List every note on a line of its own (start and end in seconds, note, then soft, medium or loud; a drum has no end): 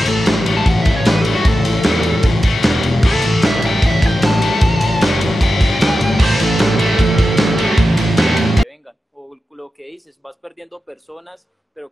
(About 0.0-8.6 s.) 0.06 0.20 A1 medium
0.06 0.25 A2 medium
0.06 0.25 E3 medium
0.06 0.27 A4 loud
0.06 ride medium
0.26 0.41 A1 medium
0.26 0.45 A2 medium
0.26 0.45 E3 medium
0.26 snare loud
0.26 ride medium
0.46 0.60 A1 medium
0.46 0.65 A2 loud
0.46 0.66 E3 medium
0.46 0.66 A3 loud
0.46 ride medium
0.57 0.68 A5 medium
0.66 0.80 A1 medium
0.66 0.84 A2 medium
0.66 0.85 E3 medium
0.66 0.82 F#5 medium
0.66 kick medium
0.66 ride medium
0.82 0.94 E5 loud
0.82 kick medium
0.82 ride medium
0.86 1.00 A1 medium
0.86 1.04 A2 medium
0.86 1.05 E3 medium
0.96 1.07 C#5 medium
1.05 1.33 A1 medium
1.05 1.24 A2 medium
1.05 1.24 E3 medium
1.05 1.21 B4 medium
1.05 snare loud
1.05 ride loud
1.21 1.33 A4 loud
1.21 ride medium
1.26 1.44 A2 medium
1.26 1.45 E3 medium
1.26 1.45 A3 medium
1.35 1.47 F#4 medium
1.45 1.59 A1 medium
1.45 1.63 A2 medium
1.45 1.64 E3 medium
1.45 2.23 A4 loud
1.45 kick loud
1.45 ride loud
1.65 1.79 A1 medium
1.65 1.83 A2 medium
1.65 1.84 E3 medium
1.65 ride medium
1.84 2.13 E2 medium
1.84 2.04 A2 medium
1.84 2.04 E3 medium
1.84 2.05 A3 medium
1.84 snare loud
1.84 ride loud
2.03 2.23 A2 medium
2.03 2.23 E3 medium
2.03 ride medium
2.23 2.51 A1 medium
2.23 2.43 A2 medium
2.23 2.43 E3 medium
2.23 kick medium
2.23 ride loud
2.43 2.63 A2 medium
2.43 2.64 E3 medium
2.43 2.64 A3 loud
2.43 kick medium
2.43 ride medium
2.63 2.78 E1 medium
2.63 2.83 E2 medium
2.63 2.84 B2 loud
2.63 2.84 E3 loud
2.63 snare loud
2.63 ride loud
2.83 2.98 E1 medium
2.83 3.02 E2 medium
2.83 3.02 B2 medium
2.83 ride medium
3.03 3.17 A1 medium
3.03 3.23 A2 loud
3.03 3.24 E3 medium
3.03 3.24 A3 loud
3.03 3.44 A4 loud
3.03 kick loud
3.03 crash loud
3.22 3.37 A1 medium
3.22 3.42 A2 medium
3.22 3.43 E3 medium
3.22 ride medium
3.42 3.57 A1 medium
3.42 3.62 A2 medium
3.42 3.62 E3 medium
3.42 snare loud
3.42 ride medium
3.46 3.64 E5 medium
3.62 3.76 A1 loud
3.62 3.83 A2 loud
3.62 3.83 E3 loud
3.62 3.83 A3 loud
3.62 ride medium
3.67 3.84 G5 medium
3.82 3.96 A1 medium
3.82 4.02 A2 medium
3.82 4.02 E3 medium
3.82 4.06 E5 loud
3.82 kick medium
3.82 ride medium
4.02 4.16 A1 medium
4.02 4.21 A2 medium
4.02 4.21 E3 medium
4.02 4.23 G5 medium
4.02 kick medium
4.02 ride medium
4.22 4.50 A1 medium
4.22 4.40 A2 medium
4.22 4.40 E3 medium
4.22 5.01 A5 loud
4.22 snare loud
4.22 ride loud
4.42 4.61 A2 medium
4.42 4.61 E3 medium
4.42 4.62 A3 loud
4.42 ride medium
4.61 4.75 A1 medium
4.61 4.80 A2 medium
4.61 4.80 E3 medium
4.61 kick loud
4.61 ride loud
4.81 4.95 A1 medium
4.81 5.00 A2 medium
4.81 5.01 E3 medium
4.81 ride medium
5.01 5.29 F#1 medium
5.01 5.21 A2 medium
5.01 5.21 E3 loud
5.01 5.21 A3 loud
5.01 snare loud
5.01 ride loud
5.21 5.40 A2 medium
5.21 5.40 E3 medium
5.21 ride medium
5.41 5.68 G1 medium
5.41 5.60 G2 medium
5.41 5.60 D3 medium
5.41 5.60 G3 loud
5.41 6.19 G5 loud
5.41 kick medium
5.41 ride loud
5.61 5.80 G2 medium
5.61 5.79 D3 loud
5.61 5.80 G3 loud
5.61 kick medium
5.61 snare soft
5.61 ride medium
5.80 5.94 D2 medium
5.80 5.99 D3 medium
5.80 6.00 A3 loud
5.80 6.00 D4 loud
5.80 snare loud
5.80 ride loud
6.00 6.14 G#1 medium
6.00 6.19 D3 medium
6.00 6.19 A3 medium
6.00 ride medium
6.19 6.33 A1 medium
6.19 6.39 A2 medium
6.19 6.39 E3 loud
6.19 6.40 A3 loud
6.19 kick loud
6.19 crash loud
6.24 6.41 C5 loud
6.40 6.53 A1 medium
6.40 6.58 A2 medium
6.40 6.58 E3 medium
6.40 6.60 A4 medium
6.40 ride medium
6.59 6.73 A1 medium
6.59 6.77 A2 medium
6.59 6.77 E3 medium
6.59 7.76 A4 loud
6.59 snare loud
6.59 ride loud
6.78 6.93 A1 medium
6.78 6.97 A2 loud
6.78 6.98 E3 loud
6.78 6.98 A3 loud
6.78 ride medium
6.98 7.13 A1 medium
6.98 7.17 A2 medium
6.98 7.17 E3 medium
6.98 kick medium
6.98 ride medium
7.18 7.32 A1 medium
7.18 7.37 A2 medium
7.18 7.37 E3 medium
7.18 kick medium
7.18 ride medium
7.37 7.65 A1 medium
7.37 7.56 A2 medium
7.37 7.57 E3 medium
7.37 snare loud
7.37 ride loud
7.58 7.76 A2 medium
7.58 7.77 E3 loud
7.58 7.78 A3 loud
7.58 ride medium
7.78 7.92 A1 medium
7.78 7.96 A2 medium
7.78 7.96 E3 medium
7.78 kick loud
7.78 ride loud
7.97 8.11 A1 medium
7.97 8.16 A2 medium
7.97 8.16 E3 medium
7.97 ride medium
8.17 8.45 E2 medium
8.17 8.35 A2 medium
8.17 8.36 E3 medium
8.17 8.37 A3 loud
8.17 snare loud
8.17 ride medium
8.36 8.55 A2 medium
8.36 8.55 E3 medium
8.36 ride medium
8.57 8.63 A1 medium
8.57 8.63 A2 medium
8.57 8.63 E3 medium
8.57 8.63 G5 loud
8.57 kick medium
8.57 ride loud